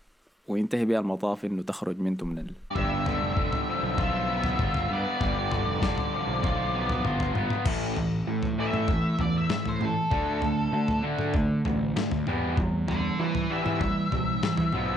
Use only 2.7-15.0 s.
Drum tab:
CC |----------------|----------------|x---------------|----------------|
SD |----------------|----o-----------|------------o---|------------o---|
T2 |------------o---|--o---------o-oo|-------o----o-o-|-------o----o-o-|
FT |o-o--o--o--o-o--|o-o--o--o--o-o--|o-o--o--o-o--o--|o-o--o--o-o--o--|
BD |o---o---o---o---|o---o---o-------|o-------o-------|o-------o-------|

CC |----------------|
SD |------------o---|
T2 |-------o----o-o-|
FT |o-o--o--o-o--o--|
BD |o-------o-------|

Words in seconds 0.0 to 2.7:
وينتهي بها المطاف إنه تخرج منه من ال-